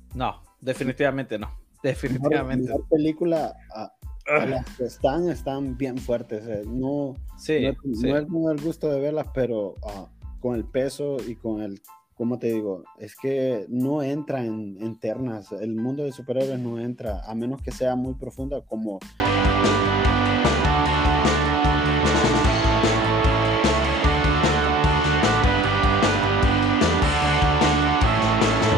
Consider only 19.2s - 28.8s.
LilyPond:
<<
  \new Staff \with { instrumentName = "Transistor combo organ" } { \time 4/4 \key d \major \tempo 4 = 150 << { r1 | r1 | r1 | r4. e''8 fis''8 a''8 b''4 |
r1 | r1 | } \\ { <g' b' d''>2.~ <g' b' d''>8 <fis' a' d''>8~ | <fis' a' d''>1 | <e' a' cis''>1 | <fis' a' d''>2.~ <fis' a' d''>8 <g' b' d''>8~ |
<g' b' d''>2.~ <g' b' d''>8 <fis' a' d''>8~ | <fis' a' d''>2 <e' a' cis''>2 | } >> }
  \new Staff \with { instrumentName = "Overdriven electric guitar" } { \time 4/4 \key d \major <g b d' b'>4 <g b d' b'>8 <b d' b'>4. <g b d' b'>8 <d d' fis' a'>8 | <d d' fis' a'>4 <d d' fis' a'>8 <d' fis' a'>4. <d d' fis' a'>8 <d' fis' a'>8 | <a, a cis' e' a'>4 <a, a cis' e' a'>8 <cis' e' a'>4. <a cis' e' a'>8 <cis' e' a'>8 | <d d' fis' a'>4 <d d' fis' a'>8 <d' fis' a'>4. <d d' fis' a'>8 <g b d' b'>8 |
<g b d' b'>4 <g b d' b'>8 <b d' b'>4. <g b d' b'>8 <d d' fis' a'>8 | <d d' fis' a'>4 <d d' fis' a'>8 <d' fis' a'>8 <a, a cis' e' a'>4 <a cis' e' a'>8 <cis' e' a'>8 | }
  \new Staff \with { instrumentName = "Fingered electric bass" } { \clef bass \time 4/4 \key d \major g,,8 g,,8 g,,8 g,,8 g,,4 cis,8 d,8 | d,8 d,8 d,4 d,8 d,8 d,8 b,,8 | a,,8 a,,8 a,,8 a,,8 a,,4 cis,4 | d,8 d,8 d,4 d,8 d,8 a,,8 g,,8 |
g,,8 g,,8 g,,8 g,,8 g,,4 e,8 d,8 | d,8 d,8 d,4 a,,8 a,,8 a,,8 a,8 | }
  \new DrumStaff \with { instrumentName = "Drums" } \drummode { \time 4/4 cymc8 <cymc bd>8 <cymc sn>8 cymc8 <cymc bd>8 cymc8 <cymc sn>8 <cymc bd>8 | cymc8 <cymc bd>8 <cymc sn>8 cymc8 <cymc bd>8 cymc8 sn16 sn16 sn16 sn16 | <cymc bd>8 <cymc bd>8 <cymc sn>8 cymc8 <cymc bd>8 cymc8 <cymc sn>8 cymc8 | <cymc bd>8 <cymc bd>8 <cymc sn>8 cymc8 <cymc bd>8 <cymc sn>8 <cymc sn>8 <cymc bd>8 |
cymc8 <cymc bd>8 <cymc sn>8 cymc8 <cymc bd>8 cymc8 <cymc sn>8 <cymc bd>8 | cymc8 <cymc bd>8 <cymc sn>8 cymc8 <cymc bd>8 <cymc sn>8 <cymc sn>8 sn16 tomfh16 | }
>>